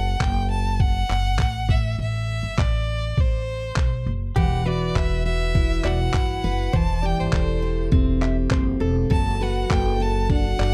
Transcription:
Already playing: upright bass F#1, violin F#5
0.20 upright bass F#1, violin G5, kick, clap
0.51 violin A5
0.80 violin F#5, kick
1.09 upright bass F#1, clap
1.39 upright bass A1, kick, clap
1.69 upright bass A1, violin E5, kick
1.99 upright bass A1, violin E5
2.43 upright bass G1
2.58 upright bass A1, violin D5, kick, clap
3.17 upright bass A1, violin C5, kick
3.76 upright bass B1, kick, clap
4.06 upright bass F#1
4.36 upright bass E1, steel-string acoustic guitar E3, clean electric guitar G4, violin F#5, kick
4.66 steel-string acoustic guitar F#4, clean electric guitar B4, violin D5
4.96 upright bass E1, steel-string acoustic guitar B4, violin E5, kick, clap
5.25 steel-string acoustic guitar F#4, violin E5
5.55 steel-string acoustic guitar E4, kick
5.84 upright bass E1, steel-string acoustic guitar F#4, clean electric guitar D5, violin F#5, clap
6.13 upright bass G1, steel-string acoustic guitar E4, kick, clap
6.44 upright bass F#1, steel-string acoustic guitar B4
6.73 upright bass E1, steel-string acoustic guitar E3, clean electric guitar C5, violin A5, kick
7.02 steel-string acoustic guitar G4, clean electric guitar D5, violin G5
7.18 upright bass G1, violin C5
7.32 upright bass E1, steel-string acoustic guitar A4, kick, clap
7.62 steel-string acoustic guitar G4
7.92 upright bass E1, steel-string acoustic guitar C4, kick
8.21 steel-string acoustic guitar G4, clean electric guitar E5, clap
8.51 upright bass F#1, steel-string acoustic guitar C4, clean electric guitar C5, kick, clap
8.80 upright bass E1, steel-string acoustic guitar A4, clean electric guitar A4
9.10 upright bass F#1, steel-string acoustic guitar F#3, clean electric guitar A4, violin A5, kick
9.41 steel-string acoustic guitar F#4, clean electric guitar B4, violin F#5
9.70 upright bass F#1, steel-string acoustic guitar A4, violin G5, kick, clap
10.00 steel-string acoustic guitar F#4, violin A5
10.30 steel-string acoustic guitar D4, violin F#5, kick
10.59 upright bass F#1, steel-string acoustic guitar F#4, clean electric guitar D5, clap

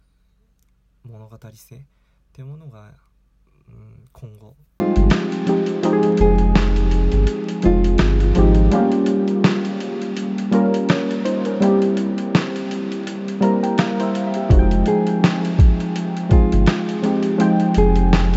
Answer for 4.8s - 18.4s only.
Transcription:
Already playing: synth keys F3 G3 C4 D#4 G4 G5, nylon-string guitar F4
4.80 synth keys G#3
4.96 sub bass G1, closed hi-hat
5.10 snare, closed hi-hat
5.32 closed hi-hat
5.46 synth keys F3 G#3 C4 D#4 G4, closed hi-hat
5.66 closed hi-hat
5.83 synth keys F3 G#3 C4 D#4 G4, closed hi-hat
5.93 synth keys G#4
6.03 closed hi-hat
6.17 sub bass F1, nylon-string guitar G#4, closed hi-hat
6.38 closed hi-hat
6.55 snare, closed hi-hat
6.76 closed hi-hat
6.91 closed hi-hat
7.12 sub bass G1, closed hi-hat
7.27 closed hi-hat
7.49 closed hi-hat
7.62 sub bass F1, synth keys F3 G#3 C4 D#4, nylon-string guitar F4, closed hi-hat
7.67 synth keys F4
7.84 closed hi-hat
7.98 sub bass G1, snare, closed hi-hat
8.20 closed hi-hat
8.35 sub bass G#1, synth keys F3 G#3 C4 D#4 G4, closed hi-hat
8.54 closed hi-hat
8.71 synth keys G3 A3 C#4 F4 G4, closed hi-hat
8.78 synth keys A#3
8.92 closed hi-hat
9.06 closed hi-hat
9.28 closed hi-hat
9.44 snare, closed hi-hat
9.65 closed hi-hat
9.80 closed hi-hat
10.02 closed hi-hat
10.17 closed hi-hat
10.38 closed hi-hat
10.51 synth keys G3 A#3 C#4 F4 A#4, closed hi-hat
10.74 closed hi-hat
10.89 synth keys F4 C#5, snare, closed hi-hat
11.11 closed hi-hat
11.25 synth keys D#4 C5, closed hi-hat
11.45 synth keys C#4 A#4, closed hi-hat
11.60 synth keys G3 A#3 C4 E4 G4, closed hi-hat
11.82 closed hi-hat
11.97 closed hi-hat
12.18 closed hi-hat
12.35 snare, closed hi-hat
12.56 closed hi-hat
12.71 closed hi-hat
12.92 closed hi-hat
13.07 closed hi-hat
13.28 closed hi-hat
13.41 synth keys G3 A#3 C4 E4 A#4 A#5, closed hi-hat
13.63 synth keys G5, closed hi-hat
13.78 synth keys A#4 F5, snare, closed hi-hat
14.00 synth keys E4 C5 E5, closed hi-hat
14.15 closed hi-hat
14.27 synth keys E5
14.34 synth keys G4 E5, closed hi-hat
14.49 sub bass F1, synth keys F3 G#3 C4 D#4 F#4, kick, closed hi-hat
14.59 synth keys G5
14.71 closed hi-hat
14.86 nylon-string guitar G#4, closed hi-hat
15.07 closed hi-hat
15.24 snare, closed hi-hat
15.45 closed hi-hat
15.59 kick, closed hi-hat
15.80 closed hi-hat
15.96 closed hi-hat
16.17 closed hi-hat
16.29 synth keys F3 G#3 C4 D#4 G#4, nylon-string guitar F4, kick, closed hi-hat
16.52 sub bass G1, closed hi-hat
16.66 snare, closed hi-hat
16.89 closed hi-hat
17.02 synth keys F3 G#3 C4 D#4 G4, closed hi-hat
17.23 closed hi-hat
17.38 synth keys F3 G#3 C4 D#4 G5, closed hi-hat
17.60 closed hi-hat
17.74 sub bass F1, nylon-string guitar G#4, closed hi-hat
17.96 closed hi-hat
18.13 snare, closed hi-hat

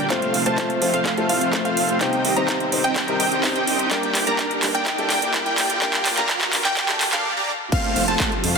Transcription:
Already playing: riser
0.10 analog synth pad C3 F3 A3 F4, grand piano A3 C4 F4 C5, supersaw synth A3 C4 F4 C5 F5, digital synth lead F5, kick, clap, closed hi-hat
0.22 closed hi-hat
0.34 detuned saw bass F1, open hi-hat
0.45 grand piano A3 C4 F4 C5, supersaw synth A3 C4 F4 C5 A5, digital synth lead A5, closed hi-hat
0.58 kick, clap, closed hi-hat
0.70 closed hi-hat
0.81 detuned saw bass F2, grand piano A3 C4 F4 C5, open hi-hat
0.94 supersaw synth A3 C4 F4 C5 F5, digital synth lead F5, closed hi-hat
1.06 kick, clap, closed hi-hat
1.17 grand piano A3 C4 F4 A4, closed hi-hat
1.29 detuned saw bass C2, supersaw synth A3 C4 F4 C5 F5, digital synth lead F5, open hi-hat
1.41 detuned saw bass F1, closed hi-hat
1.53 grand piano A3 C4 F4 C5, kick, clap, closed hi-hat
1.65 supersaw synth A3 C4 F4 C5 F5, digital synth lead F5, closed hi-hat
1.77 detuned saw bass F1, open hi-hat
1.89 closed hi-hat
2.00 grand piano C3 G3 C4 D#4 C5, analog synth pad D#3 G3 C4 G4, supersaw synth C4 D#4 G4 D#5 G5, digital synth lead G5, kick, clap, closed hi-hat
2.13 closed hi-hat
2.25 detuned saw bass C2, open hi-hat
2.36 grand piano C3 G3 C4 D#4 C5, supersaw synth C4 D#4 G4 D#5 A#5, digital synth lead A#5, closed hi-hat
2.48 kick, clap, closed hi-hat
2.60 closed hi-hat
2.72 detuned saw bass G1, grand piano C3 G3 C4 D#4 C5, open hi-hat
2.84 supersaw synth C4 D#4 G4 D#5 G5, digital synth lead G5, closed hi-hat
2.96 kick, clap, closed hi-hat
3.07 grand piano C3 G3 C4 D#4 A#4, closed hi-hat
3.20 detuned saw bass G1, supersaw synth C4 D#4 G4 D#5 G5, digital synth lead G5, open hi-hat
3.32 detuned saw bass C2, closed hi-hat
3.43 grand piano C3 G3 C4 D#4 C5, kick, clap, open hi-hat
3.56 supersaw synth C4 D#4 G4 D#5 G5, digital synth lead G5, closed hi-hat
3.67 detuned saw bass C2, open hi-hat
3.79 closed hi-hat
3.91 grand piano G2 G3 A#3 D4 A#4, analog synth pad D3 A#3, supersaw synth A#3 D4 G4 D5 G5, digital synth lead G5, kick, clap, closed hi-hat
4.03 closed hi-hat
4.15 detuned saw bass G1, clap, open hi-hat
4.26 grand piano G2 G3 A#3 D4 A#4, supersaw synth A#3 D4 G4 D5 A#5, digital synth lead A#5, closed hi-hat
4.39 kick, clap, closed hi-hat
4.51 closed hi-hat
4.62 grand piano G2 G3 A#3 D4 A#4, detuned saw bass G2, clap, open hi-hat
4.75 supersaw synth A#3 D4 G4 D5 G5, digital synth lead G5, closed hi-hat
4.86 kick, clap, closed hi-hat
4.98 grand piano G2 G3 A#3 D4 A4, closed hi-hat
5.10 detuned saw bass D2, supersaw synth A#3 D4 G4 D5 G5, digital synth lead G5, clap, open hi-hat
5.22 detuned saw bass G1, closed hi-hat
5.34 grand piano G2 G3 A#3 D4 A#4, kick, clap, closed hi-hat
5.46 supersaw synth A#3 D4 G4 D5 G5, digital synth lead G5, closed hi-hat
5.58 detuned saw bass G1, clap, open hi-hat
5.70 closed hi-hat
5.81 grand piano G2 G3 A#3 D4 A#4, supersaw synth A#3 D4 G4 D5 G5, analog synth pad F4, digital synth lead G5, kick, clap, closed hi-hat
5.94 clap, closed hi-hat
6.05 detuned saw bass G1, clap, open hi-hat
6.17 grand piano G2 G3 A#3 D4 A#4, supersaw synth A#3 D4 G4 D5 A#5, digital synth lead A#5, clap, closed hi-hat
6.29 kick, clap, closed hi-hat
6.41 clap, closed hi-hat
6.53 grand piano G2 G3 A#3 D4 A#4, detuned saw bass G2, clap, open hi-hat
6.65 supersaw synth A#3 D4 G4 D5 G5, digital synth lead G5, clap, closed hi-hat
6.77 kick, clap, closed hi-hat
6.88 grand piano G2 G3 A#3 D4 A4, clap, closed hi-hat
7.01 detuned saw bass G1, clap, open hi-hat
7.12 grand piano G2 G3 A#3 D4 A4, detuned saw bass G2, supersaw synth A#3 D4 G4 D5 F5, digital synth lead F5, clap, closed hi-hat
7.36 supersaw synth A#3 D4 G4 D5 A#5
7.72 analog synth pad C3 F3 A3 F4, supersaw synth A3 C4 F4 C5 F5, digital synth lead F5, kick, closed hi-hat, crash, ride, downlifter
7.84 closed hi-hat
7.96 detuned saw bass F1, open hi-hat, ride
8.08 supersaw synth A3 C4 F4 C5 A5, digital synth lead A5, closed hi-hat
8.20 kick, clap, closed hi-hat, ride
8.32 closed hi-hat
8.44 detuned saw bass F2, open hi-hat, ride

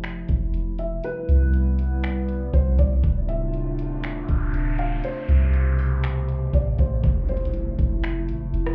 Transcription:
Already playing: 808-style bass F1, ambient pad C3 F3 A3 E4
0.03 finger snap, closed hi-hat
0.29 808-style bass F1, kick, closed hi-hat
0.54 808-style bass E1, closed hi-hat
0.79 felt piano E5, closed hi-hat
1.04 ambient pad C3 G3 B3, felt piano B4, closed hi-hat
1.29 808-style bass C2, closed hi-hat
1.54 closed hi-hat
1.79 closed hi-hat
2.04 finger snap, closed hi-hat
2.29 closed hi-hat
2.53 808-style bass C2, felt piano C5, kick, closed hi-hat
2.79 808-style bass C2, felt piano D5, kick, closed hi-hat
3.04 808-style bass D1, ambient pad A3 D4 F4, kick, closed hi-hat, noise sweep
3.28 felt piano E5, closed hi-hat
3.54 closed hi-hat
3.79 closed hi-hat
4.03 finger snap, closed hi-hat
4.29 808-style bass D1, kick, closed hi-hat
4.54 808-style bass D1, closed hi-hat
4.79 felt piano F5, closed hi-hat
5.04 ambient pad B2 G4, felt piano C5, closed hi-hat
5.29 808-style bass C2, closed hi-hat
5.54 closed hi-hat
5.79 open hi-hat
6.03 finger snap, closed hi-hat
6.29 closed hi-hat
6.53 808-style bass A1, felt piano D5, kick, closed hi-hat
6.79 808-style bass A1, felt piano C5, kick, closed hi-hat
7.04 808-style bass F1, ambient pad C3 F3 A3 E4, kick, closed hi-hat, impact
7.29 felt piano C5, closed hi-hat
7.37 closed hi-hat
7.45 closed hi-hat
7.54 closed hi-hat
7.79 808-style bass F1, kick, closed hi-hat
8.03 finger snap, closed hi-hat
8.29 808-style bass A1, closed hi-hat
8.41 808-style bass F1
8.54 808-style bass E1, closed hi-hat
8.66 cross-stick

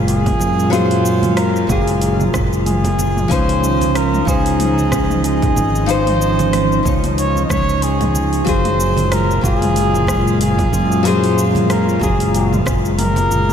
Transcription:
Already playing: fretless electric bass F#1, analog synth pad A#2 G#3 F4, nylon-string guitar F#3 A#3 F4 G#4
0.07 muted trumpet G#4, open hi-hat, shaker
0.26 kick, mid tom, open hi-hat, low conga, shaker
0.40 fretless electric bass F#2, high conga, shaker
0.59 shaker
0.70 nylon-string guitar F#3 A#3 F4, muted trumpet C5, mid tom, open hi-hat, shaker
0.74 nylon-string guitar G#4
0.91 open hi-hat
1.06 shaker
1.23 mid tom, open hi-hat, high conga, shaker
1.37 muted trumpet A#4, cross-stick, open hi-hat, shaker
1.56 shaker
1.67 fretless electric bass F#1, nylon-string guitar F#3 A#3 F4, muted trumpet G#4, kick, mid tom, low conga, shaker
1.71 nylon-string guitar G#4
1.88 open hi-hat, shaker
2.02 open hi-hat, shaker
2.20 mid tom, high conga, shaker
2.34 fretless electric bass F#1, kick, cross-stick, low conga, shaker
2.53 shaker
2.66 muted trumpet G#4, mid tom, open hi-hat, shaker
2.84 open hi-hat, low conga, shaker
2.99 high conga, shaker
3.17 mid tom, shaker
3.28 fretless electric bass C#2, nylon-string guitar F3 C#4 D#4, analog synth pad F3 D#4, muted trumpet C5, kick, open hi-hat, shaker
3.32 nylon-string guitar C5
3.49 open hi-hat
3.63 mid tom, shaker
3.81 open hi-hat, high conga, shaker
3.95 muted trumpet A#4, cross-stick, open hi-hat, shaker
4.14 mid tom, shaker
4.25 fretless electric bass C#2, nylon-string guitar F3 C#4 D#4, muted trumpet G#4, kick, low conga, shaker
4.29 nylon-string guitar C5
4.46 open hi-hat, shaker
4.60 mid tom, open hi-hat, shaker
4.78 high conga, shaker
4.92 kick, cross-stick, low conga, shaker
5.10 mid tom, shaker
5.24 muted trumpet G#4, open hi-hat, shaker
5.42 kick, open hi-hat, low conga, shaker
5.56 fretless electric bass G#1, mid tom, high conga, shaker
5.75 shaker
5.86 nylon-string guitar F3 C#4 D#4, muted trumpet C5, open hi-hat, shaker
5.90 nylon-string guitar C5
6.07 mid tom, open hi-hat
6.22 shaker
6.39 open hi-hat, high conga, shaker
6.53 cross-stick, mid tom, open hi-hat, shaker
6.72 shaker
6.83 fretless electric bass C#2, nylon-string guitar F3 C#4 D#4, kick, low conga, shaker
6.87 nylon-string guitar C#5
7.04 mid tom, open hi-hat, shaker
7.18 muted trumpet C#5, open hi-hat, shaker
7.36 high conga, shaker
7.45 muted trumpet D#5
7.49 fretless electric bass C#2, muted trumpet C#5, kick, cross-stick, mid tom, low conga, shaker
7.69 shaker
7.82 muted trumpet G#4, open hi-hat, shaker
8.01 mid tom, open hi-hat, low conga, shaker
8.15 high conga, shaker
8.33 open hi-hat, shaker
8.45 fretless electric bass F#1, analog synth pad A#2 G#3 F4, nylon-string guitar F#3 A#3 F4, muted trumpet C5, kick, open hi-hat, shaker
8.49 nylon-string guitar G#4
8.65 mid tom, open hi-hat
8.80 shaker
8.97 open hi-hat, high conga, shaker
9.12 muted trumpet A#4, cross-stick, mid tom, open hi-hat, shaker
9.31 shaker
9.41 fretless electric bass F#1, nylon-string guitar F#3 A#3 F4, muted trumpet G#4, kick, low conga, shaker
9.45 nylon-string guitar G#4
9.62 mid tom, open hi-hat, shaker
9.76 open hi-hat, shaker
9.95 high conga, shaker
10.07 kick, cross-stick, mid tom, low conga, shaker
10.28 shaker
10.41 muted trumpet G#4, open hi-hat, shaker
10.58 kick, mid tom, open hi-hat, low conga, shaker
10.73 fretless electric bass F#2, high conga, shaker
10.92 shaker
11.03 nylon-string guitar F#3 A#3 F4, muted trumpet C5, mid tom, open hi-hat, shaker
11.07 nylon-string guitar G#4
11.24 open hi-hat
11.38 shaker
11.55 mid tom, open hi-hat, high conga, shaker
11.70 muted trumpet A#4, cross-stick, open hi-hat, shaker
11.89 shaker
11.99 fretless electric bass F#1, nylon-string guitar F#3 A#3 F4, muted trumpet G#4, kick, mid tom, low conga, shaker
12.04 nylon-string guitar G#4
12.20 open hi-hat, shaker
12.35 open hi-hat, shaker
12.53 mid tom, high conga, shaker
12.66 fretless electric bass F#1, kick, cross-stick, low conga, shaker
12.85 shaker
12.99 muted trumpet A#4, mid tom, open hi-hat, shaker
13.16 open hi-hat, low conga, shaker
13.31 high conga, shaker
13.49 mid tom

